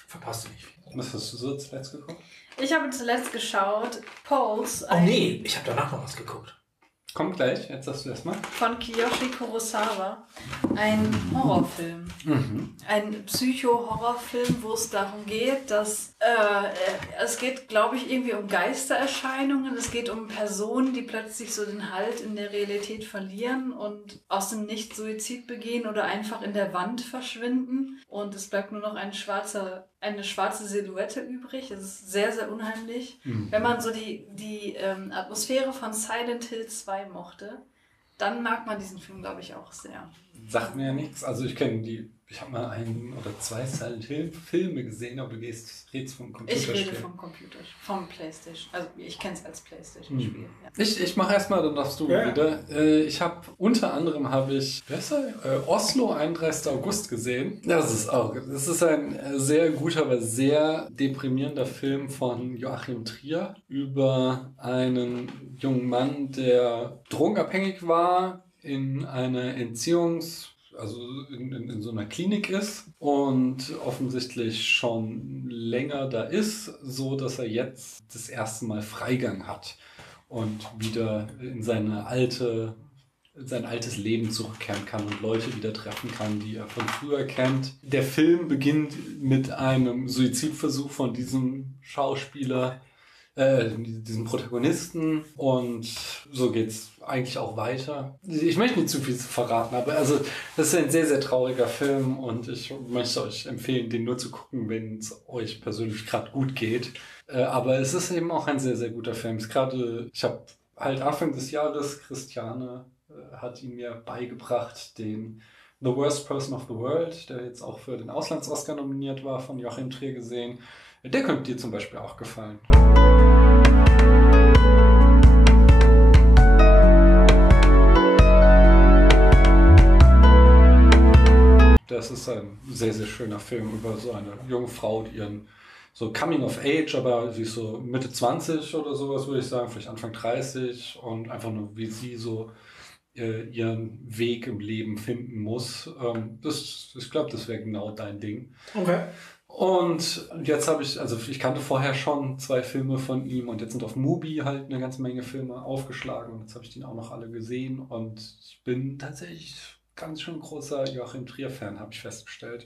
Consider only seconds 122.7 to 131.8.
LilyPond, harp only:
\new Staff \with { instrumentName = "Harp" } { \time 4/4 \key a \lydian \tempo 4 = 132 r8 b'2 a'4 gis'8 | b'2~ b'8 a'4. | r8 dis''2 cis''4 b'8 | dis''2~ dis''8 cis''4. |
r8 b'2 a'4 gis'8 | }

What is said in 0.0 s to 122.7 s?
Verpasst du nicht viel. Was hast du so zuletzt geguckt? Ich habe zuletzt geschaut Pose Oh nee, ich habe danach noch was geguckt. Kommt gleich, jetzt sagst du erstmal. von Kiyoshi Kurosawa. Ein Horrorfilm. Ein Psycho-Horrorfilm, wo es darum geht, dass äh, äh, es geht, glaube ich, irgendwie um Geistererscheinungen. Es geht um Personen, die plötzlich so den Halt in der Realität verlieren und aus dem Nichts Suizid begehen oder einfach in der Wand verschwinden. Und es bleibt nur noch ein schwarzer, eine schwarze Silhouette übrig. Es ist sehr, sehr unheimlich. Wenn man so die, die ähm, Atmosphäre von Silent Hill 2 mochte, dann mag man diesen Film, glaube ich, auch sehr. Sagt mir ja nichts. Also ich kenne die, ich habe mal einen oder zwei Silent Hill Filme gesehen, aber du gehst, redest vom Ich Computerspiel. rede vom Computer, vom Playstation. Also ich kenne es als Playstation-Spiel. Ja. Ich, ich mache erstmal, dann darfst du Ja. wieder. Äh, ich habe unter anderem habe ich wer ist er? Äh, Oslo 31. August gesehen. Das ist auch, das ist ein äh, sehr guter, aber sehr deprimierender Film von Joachim Trier über einen jungen Mann, der drogenabhängig war, in einer Entziehungs also in, in, in so einer Klinik ist und offensichtlich schon länger da ist, so dass er jetzt das erste Mal Freigang hat und wieder in seine alte, in sein altes Leben zurückkehren kann und Leute wieder treffen kann, die er von früher kennt. Der Film beginnt mit einem Suizidversuch von diesem Schauspieler, äh, diesem Protagonisten und so geht's eigentlich auch weiter. Ich möchte nicht zu viel verraten, aber also das ist ein sehr, sehr trauriger Film und ich möchte euch empfehlen, den nur zu gucken, wenn es euch persönlich gerade gut geht. Äh, aber es ist eben auch ein sehr, sehr guter Film. Es gerade, ich habe halt Anfang des Jahres Christiane äh, hat ihn mir beigebracht, den The Worst Person of the World, der jetzt auch für den Auslands-Oscar nominiert war, von Joachim Trier gesehen. Der könnte dir zum Beispiel auch gefallen.